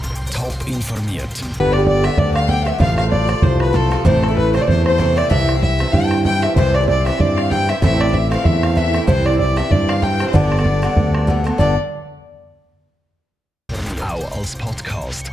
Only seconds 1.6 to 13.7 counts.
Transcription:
Already playing: G1 G2 D3 B3 G4 B4
1.72 D5, bodhran
1.79 D3 B3 G4
1.86 D5, bodhran
2.04 G2 D3 B3 G4 E5, bodhran
2.17 D2 D5, bodhran
2.34 F5, bodhran
2.47 G2 D3 B3 G4 G5, bodhran
2.63 G2 D3 B3 E5 F5, bodhran
2.67 G4 E5
2.78 A1 C3 F3 A3 F4 F5, bodhran
2.98 F5, bodhran
3.04 F3 A3 F4
3.11 D5, bodhran
3.28 C3 F3 A3 F4 D5, bodhran
3.42 C2 C5, bodhran
3.59 B4, bodhran
3.73 C3 F3 A3 F4 A4, bodhran
3.91 C3 F3 A3 F4, bodhran
4.05 A1 C3 E3 A3 E4 C5, bodhran
4.22 A4, bodhran
4.28 E3 A3 E4
4.36 B4, bodhran
4.54 C3 E3 A3 E4 C5, bodhran
4.61 D5
4.67 E2 C5, bodhran
4.85 C5, bodhran
4.98 C3 E3 A3 E4, bodhran
5.16 C3 E3 A3 E4 D5, bodhran
5.30 C2 G2 E3 C4 E4 E5, bodhran
5.49 bodhran
5.55 E3 C4 E4 F5
5.62 E5, bodhran
5.79 G2 E3 C4 E4, bodhran
5.93 G2 G5, bodhran
6.05 A5
6.11 G5, bodhran
6.24 G2 E3 C4 E4 G5, bodhran
6.42 G2 E3 C4 E4 E5, bodhran
6.55 C2 G2 E3 C4 E4 C5, bodhran
6.74 D5, bodhran
6.81 E3 C4 E4
6.88 D5, bodhran
7.01 G2 F5
7.05 E3 C4 E4 E5, bodhran
7.18 G2 D5, bodhran
7.37 F5, bodhran
7.50 G2 E3 C4 E4 G5, bodhran
7.68 G2 E3 C4 E4 E5, bodhran
7.82 A1 A2 E3 C4 E4 E5, bodhran
7.95 C5
8.00 D5, bodhran
8.07 E3 C4 E4
8.13 E5, bodhran
8.31 A2 E3 C4 E4 F5, bodhran
8.44 E2 E5, bodhran
8.62 F5, bodhran
8.75 A2 E3 C4 E4 E5, bodhran
8.93 A2 E3 C4 E4, bodhran
9.07 C2 G2 E3 C4 E4 C5, bodhran
9.25 D5, bodhran
9.32 E3 C4 E4
9.39 D5, bodhran
9.56 G2 E3 C4 E4 E5, bodhran
9.71 G2 D5, bodhran
9.88 F5, bodhran
10.02 G2 E3 C4 E4 G5, bodhran
10.20 G2 E3 C4 E4, bodhran
10.26 C5
10.33 G1 G2 D3 B3 D4 D5, bodhran
10.52 bodhran
10.57 D3 B3 D4, bodhran
10.65 bodhran
10.82 G2 D3 B3 D4, bodhran
10.96 D2, bodhran
11.15 bodhran
11.27 G2 D3 B3 D4, bodhran
11.44 G2 D3 B3 D4, bodhran
11.58 G1 G2 D3 B3 D4 D5, bodhran

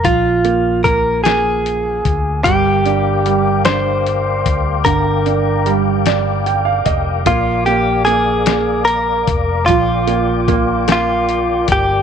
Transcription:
Already playing: A#3
0.04 A#1 F3 F4, kick, closed hi-hat
0.45 A#3, closed hi-hat
0.84 A#3 A#4, kick, closed hi-hat
1.24 A#3 G#4, snare, closed hi-hat
1.66 closed hi-hat
2.05 D2, kick, closed hi-hat
2.43 G1 G3 G4 A#4 F5 G5 D6, kick, closed hi-hat
2.85 D4, closed hi-hat
3.26 G3, closed hi-hat
3.65 D4 C5, snare, closed hi-hat
4.07 closed hi-hat
4.45 D2, kick, closed hi-hat
4.85 G1 D3 A#4, kick, closed hi-hat
5.26 D4, closed hi-hat
5.66 G3, closed hi-hat
6.06 D5, snare, closed hi-hat
6.46 G5, closed hi-hat
6.65 F5
6.86 F1 D#5, kick, closed hi-hat
7.25 A#1 A#3 F4 A#4 D5, kick, closed hi-hat
7.66 A#3 G4, closed hi-hat
8.05 A#3 G#4, closed hi-hat
8.46 A#3, snare, closed hi-hat
8.85 A#4, closed hi-hat
9.27 F1, kick, closed hi-hat
9.66 A#1 F3 F4 G5, kick, closed hi-hat
10.07 A#3, closed hi-hat
10.48 A#3, kick, closed hi-hat
10.88 A#3, snare, closed hi-hat
10.92 F4
11.29 closed hi-hat
11.68 G1, kick, closed hi-hat
11.72 G4

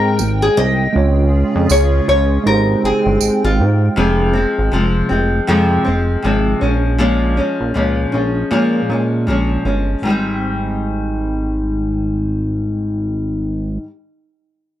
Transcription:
Already playing: G#2 G#3 C4 D#4 G4 A#4 C5 G5
0.19 G#1, tambourine
0.42 G#4
0.57 C2 D#5
0.93 C#2 C#3 G#3 C#4 F4 G#4
0.97 C#5
1.55 F2
1.70 C#2 C#5, tambourine
2.08 C#2 C#5
2.44 G#1 G#3 C4 D#4 G4 A#4 G5
2.49 C5
2.83 G1 G#4
3.06 G1
3.21 G#1, tambourine
3.44 G#1 F4
3.59 G#2
3.96 F1 F2 C3 F3 G#3 C4
4.33 F3 G#3 C4
4.58 G#1
4.72 F1 C3 F3 G#3 C4
5.09 F1 F3 G#3 C4
5.47 F2 C3 F3 G#3 C4
5.84 F1 F3 G#3 C4
6.22 G#1 C3 F3 G#3 C4
6.61 A#1 F3 G#3 C#4
6.99 A#2 F3 G#3 C#4
7.37 F3 G#3 C#4
7.61 A#1
7.74 C#2 A#2 F3 G#3 C#4
8.12 A#1 F3 G#3 C#4
8.51 A#2 F3 G#3 C#4
8.89 A#2 G#3 C#4
8.93 F3
9.27 A#1 A#2 F3 G#3 C#4
9.65 G1 F3 G#3 C#4
10.02 G#1 G#2 D#3
10.07 G3 C4 D#4

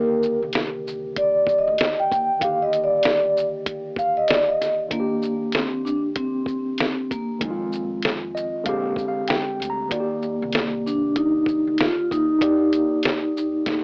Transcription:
Already playing: D#2 D3 D#3 A#3 G4 A#4
0.23 shaker
0.42 C2
0.53 snare, closed hi-hat
0.87 shaker
1.16 D5, kick, closed hi-hat
1.47 kick, shaker
1.58 D#5
1.67 D2
1.78 snare, closed hi-hat
2.00 G5
2.11 D#2, kick, closed hi-hat, shaker
2.39 D3 D#3 A#3 F5, kick, closed hi-hat
2.44 G4
2.62 D#5
2.73 closed hi-hat, shaker
2.84 D5
3.03 snare, closed hi-hat
3.37 shaker
3.66 kick, closed hi-hat
3.96 F5, kick, shaker
4.17 D#5
4.28 D5, snare, closed hi-hat
4.48 D#5
4.62 snare, closed hi-hat, shaker
4.89 D#3 A#3 D4, kick, closed hi-hat
4.94 F4
5.00 G4
5.22 shaker
5.52 C4, snare, closed hi-hat
5.85 D4, shaker
6.16 C4, kick, closed hi-hat
6.46 kick, shaker
6.78 snare, closed hi-hat
7.11 A#3, kick, closed hi-hat, shaker
7.39 F2 D#3 G#3 C4, kick, closed hi-hat
7.44 D#4
7.50 F4
7.72 shaker
8.02 snare, closed hi-hat
8.35 D#5, shaker
8.64 A#1 D3 G#3 C4 F5, kick, closed hi-hat
8.69 G4
8.96 kick, shaker
9.08 F5
9.28 G5, snare, closed hi-hat
9.60 D2, closed hi-hat, shaker
9.70 A#5
9.89 D#2 D#3 A#3 D5, kick, closed hi-hat
9.93 F#4
10.00 G4
10.22 shaker
10.42 C2
10.53 snare, closed hi-hat
10.86 D4, shaker
11.16 D#4, kick, closed hi-hat
11.46 kick, shaker
11.67 D2
11.78 F4, snare, closed hi-hat
12.11 D#2 D#4, kick, closed hi-hat, shaker
12.39 D#2 A#3 D#4 D5, kick, closed hi-hat
12.44 G4
12.73 closed hi-hat, shaker
13.03 snare, closed hi-hat
13.37 shaker
13.66 A#1, kick, snare, closed hi-hat

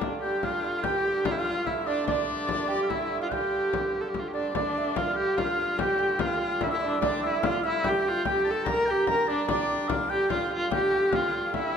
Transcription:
Already playing: G2 D3 D4 D5 G5 A#5
0.01 F5, frame drum
0.22 G4 G5
0.43 F4 F5, frame drum
0.64 F5
0.83 G4 G5, frame drum
1.05 G5
1.25 F4 F5, frame drum
1.31 E4
1.37 F4 F5
1.45 F5
1.52 F5
1.66 E4 E5, frame drum
1.87 D4 D5
2.07 D4 D5, frame drum
2.49 frame drum
2.68 G4 G5
2.83 F5
2.88 E4 E5, frame drum
3.21 F4 F5
3.31 G4 G5, frame drum
3.73 frame drum
3.94 frame drum
4.01 A4
4.09 G4
4.14 frame drum
4.19 F4
4.28 G4
4.34 D4 D5
4.54 G2 D3 D4 D5, frame drum
4.78 E5
4.96 F4 F5, frame drum
5.16 G4 G5
5.37 F4 F5, frame drum
5.79 G4 G5, frame drum
5.98 G5
6.19 F4 F5, frame drum
6.40 F5
6.61 E4 E5, frame drum
6.67 D4
6.71 E4 E5
6.81 D4 D5
7.01 D4 D5, frame drum
7.23 E4 E5
7.43 F4 F5, frame drum
7.63 E4 E5
7.84 G5, frame drum
7.89 G4
8.08 F4
8.25 G5, frame drum
8.30 G4
8.44 A5
8.50 A4
8.65 A#5, frame drum
8.70 A#4
8.86 G5
8.90 G4
9.07 A#4 A#5, frame drum
9.27 D4 D5
9.47 G2 D3 D4 D5, frame drum
9.89 F5, frame drum
10.09 G4 G5
10.30 F4 F5, frame drum
10.51 F4 F5
10.70 G4 G5, frame drum
10.91 G5
11.12 F4 F5, frame drum
11.53 E4 E5, frame drum

